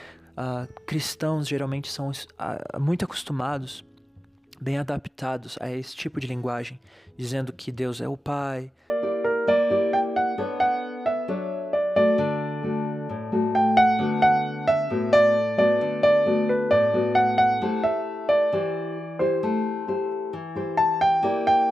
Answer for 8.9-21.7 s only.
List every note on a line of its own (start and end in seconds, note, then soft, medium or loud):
8.90 9.45 A#3 medium
8.90 9.26 D5 medium
9.03 9.47 E4 medium
9.03 9.47 G4 soft
9.03 9.48 D5 medium
9.24 9.48 A#4 medium
9.47 10.36 A#3 medium
9.47 9.94 D5 medium
9.70 10.34 E4 medium
9.70 10.34 G4 medium
9.70 10.35 D5 medium
9.93 9.98 G5 medium
10.16 10.59 F#5 medium
10.38 11.26 B3 medium
10.38 10.99 D4 medium
10.38 10.99 A4 medium
10.38 10.99 C#5 medium
10.60 11.07 F#5 medium
11.06 11.76 E5 medium
11.28 12.16 F#3 medium
11.28 11.73 D4 medium
11.28 11.73 A4 medium
11.28 11.74 C#5 medium
11.73 11.95 D5 medium
11.96 12.60 A3 medium
11.96 12.61 F#4 medium
11.96 13.73 D5 medium
12.18 13.07 D3 medium
12.63 13.28 A3 soft
12.63 13.28 F#4 medium
13.09 13.97 A2 medium
13.32 13.96 A3 medium
13.32 13.96 F#4 medium
13.55 13.78 G5 medium
13.77 14.21 F#5 loud
13.99 14.87 D3 medium
13.99 14.86 A3 medium
13.99 14.86 B3 medium
13.99 14.87 F#4 medium
14.22 14.69 F#5 loud
14.68 15.14 E5 loud
14.90 15.78 A2 medium
14.90 15.35 A3 soft
14.90 15.35 B3 medium
14.90 15.36 F#4 soft
15.13 15.57 D5 loud
15.58 16.22 A3 medium
15.58 16.22 B3 medium
15.58 16.22 F#4 medium
15.58 16.02 D5 loud
15.81 16.69 D3 medium
16.03 16.50 D5 loud
16.26 16.90 A3 soft
16.26 16.90 B3 medium
16.26 16.90 F#4 medium
16.49 16.72 B4 medium
16.71 17.59 A2 medium
16.71 17.17 D5 loud
16.93 17.58 A3 medium
16.93 17.58 B3 medium
16.93 17.58 F#4 medium
17.15 17.36 F#5 medium
17.38 17.80 F#5 medium
17.62 18.50 A3 medium
17.62 18.48 E4 medium
17.62 18.49 G4 medium
17.62 18.49 C5 medium
17.84 18.30 E5 medium
18.29 19.22 D5 medium
18.52 19.40 E3 medium
18.52 18.97 E4 medium
18.52 18.97 G4 soft
18.52 18.98 C5 medium
19.19 19.84 E4 soft
19.19 19.84 G4 medium
19.19 20.06 C5 medium
19.19 19.84 C5 medium
19.43 20.31 A3 medium
19.88 20.33 E4 medium
19.88 20.33 G4 soft
19.88 20.33 C5 medium
20.33 21.21 E3 medium
20.55 21.19 E4 medium
20.55 21.20 G4 medium
20.55 21.20 C5 medium
20.77 21.01 A5 loud
21.01 21.46 G5 loud
21.23 21.71 A#3 medium
21.23 21.71 E4 medium
21.23 21.71 G4 medium
21.23 21.71 D5 medium
21.47 21.71 G5 loud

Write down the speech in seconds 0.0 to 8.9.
uh, cristãos geralmente são uh, muito acostumados, bem adaptados a esse tipo de linguagem, dizendo que Deus é o Pai,